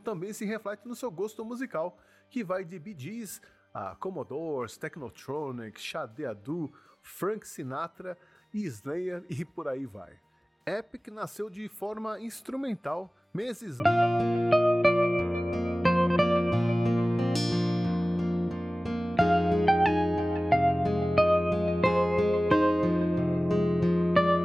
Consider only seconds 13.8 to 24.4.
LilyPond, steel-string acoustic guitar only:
\new Staff \with { instrumentName = "Steel-string acoustic guitar" } { \clef bass \time 4/4 \key f \dorian \tempo 4 = 90 << { f'8 bes2 bes4 bes8 | f'8 bes8 c'16 d'4~ d'16 bes4 bes8 | <f aes ees' aes'>8 aes8 ees'4. aes4 aes8 | aes'8 aes8 ees'4. aes4 aes8 | } \\ { bes,4. f8 f,4 f4 | bes,4. f8 f,4 f4 | f,4. f8 c4 f4 | f,4. f8 c4 f4 | } >> }